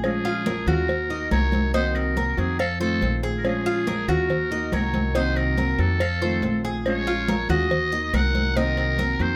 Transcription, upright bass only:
Already playing: A#1
0.67 D#2
1.31 C2
2.37 F2
3.01 A#1
4.08 D#2
4.72 C2
5.78 F2
6.42 A#1
7.49 D#2
8.13 C2
9.19 F2

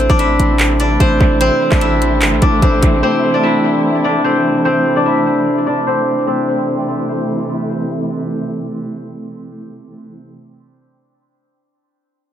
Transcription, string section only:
Already playing: C3 E3 A3 E4
6.27 C3 E3 A3 E4

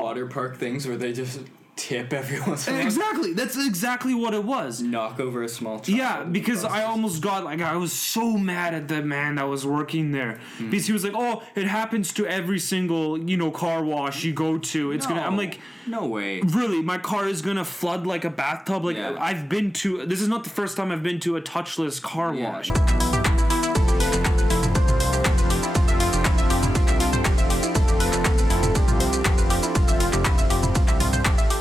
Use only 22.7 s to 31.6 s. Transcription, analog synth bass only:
Already playing: E1
22.88 B1
23.25 E1
23.75 F1
24.13 F1
24.50 F1
24.88 C2
25.25 F1
25.75 F1
26.13 F1
26.50 F1
26.88 C2
27.25 F1
27.75 F1
28.13 F1
28.50 F1
28.88 C2
29.25 F1
29.75 F1
30.13 F1
30.50 F1
30.88 C2
31.25 F1

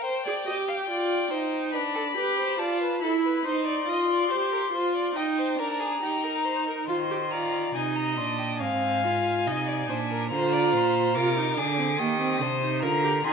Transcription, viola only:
0.26 G#4
0.47 G4
0.89 F4
1.31 D#4
1.74 D4
2.17 G4
2.60 F4
3.02 E4
3.46 D#4
3.87 F4
4.31 G4
4.72 F4
5.15 D#4
5.59 D4
6.02 D#4
6.88 F4
7.11 G4
7.32 F4
7.75 D#4
8.19 D4
8.61 C4
9.04 F4
9.47 D#4
9.89 D4
10.32 F4
11.15 F4
11.37 D#4
11.58 D4
11.78 C4
11.99 A#3
12.20 C4
12.41 D4
12.62 D#4
12.82 F4
13.04 G4
13.25 D#4

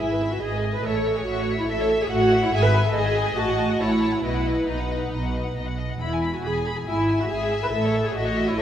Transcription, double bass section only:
0.00 G#1
0.41 G#1
0.84 A1
1.26 A1
1.69 A1
2.11 A1
2.53 G#1
2.95 G#1
3.37 A1
3.81 A1
4.24 B1
4.68 B1
5.12 B1
5.57 B1
6.00 E1
6.44 E1
6.88 G#1
7.30 G#1
7.73 A1
8.16 A1

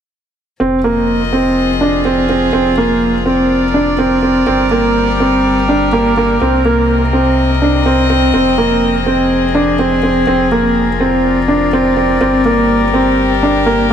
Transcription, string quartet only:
0.61 F3
0.88 F4 D#5
1.47 G#4
3.34 D5
3.42 A#4
4.48 G3
4.56 G4
6.42 C3
6.73 C4
6.90 D#5
8.36 F3
8.94 G#4
10.48 F4 A#4
11.17 D5
12.23 G3
12.46 G4

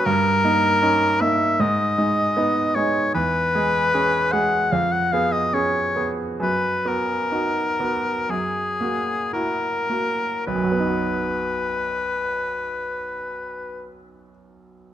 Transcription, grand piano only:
0.06 G2
0.44 A#3 D#4
0.82 C#4 D#4
1.21 A#3 D#4
1.60 G#2
1.98 G#3 D#4
2.37 B3 D#4
2.76 G#3 D#4
3.15 E2
3.55 G#3 G#4
3.94 C#4 G#4
4.33 G#3 G#4
4.72 F2
5.13 B3 G#4
5.54 C#4 G#4
5.96 B3 G#4
6.40 F#2
6.85 B3 F#4
7.32 D#4 F#4
7.80 B3 F#4
8.29 F#2
8.81 A#3 F#4
9.33 E4 F#4
9.89 A#3 F#4
10.47 B1
10.55 F#2
10.64 F#3
10.72 B3
10.79 D#4
10.87 F#4

